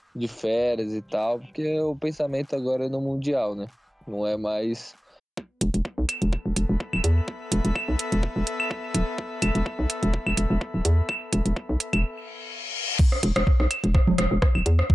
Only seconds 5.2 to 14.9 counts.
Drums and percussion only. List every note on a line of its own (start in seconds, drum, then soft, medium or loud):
5.37 kick loud
5.61 closed hi-hat medium
5.74 closed hi-hat soft
5.85 kick loud
6.09 closed hi-hat medium
6.09 claves soft
6.22 closed hi-hat soft
6.33 kick loud
6.56 closed hi-hat medium
6.80 kick loud
6.93 claves soft
7.04 closed hi-hat medium
7.28 kick loud
7.52 closed hi-hat medium
7.65 closed hi-hat soft
7.75 kick loud
7.75 claves soft
7.99 closed hi-hat medium
8.12 closed hi-hat soft
8.23 kick loud
8.47 closed hi-hat medium
8.60 claves soft
8.71 kick loud
8.94 closed hi-hat medium
9.18 kick loud
9.42 closed hi-hat medium
9.42 claves soft
9.55 closed hi-hat soft
9.66 kick loud
9.90 closed hi-hat medium
10.03 closed hi-hat soft
10.14 kick loud
10.27 claves soft
10.37 closed hi-hat medium
10.61 kick loud
10.85 closed hi-hat medium
11.09 kick loud
11.09 claves soft
11.33 closed hi-hat medium
11.46 closed hi-hat soft
11.56 kick loud
11.80 closed hi-hat medium
11.93 closed hi-hat soft
11.93 claves soft
12.99 kick loud
12.99 crash medium
13.12 cross-stick soft
13.23 closed hi-hat medium
13.36 cross-stick medium
13.36 closed hi-hat soft
13.47 kick loud
13.60 cross-stick soft
13.71 closed hi-hat medium
13.71 claves soft
13.84 closed hi-hat soft
13.95 kick loud
13.95 cross-stick soft
14.07 low conga loud
14.18 cross-stick medium
14.18 closed hi-hat medium
14.42 kick loud
14.42 cross-stick loud
14.42 cross-stick soft
14.55 claves soft
14.66 closed hi-hat medium
14.79 cross-stick soft
14.90 kick loud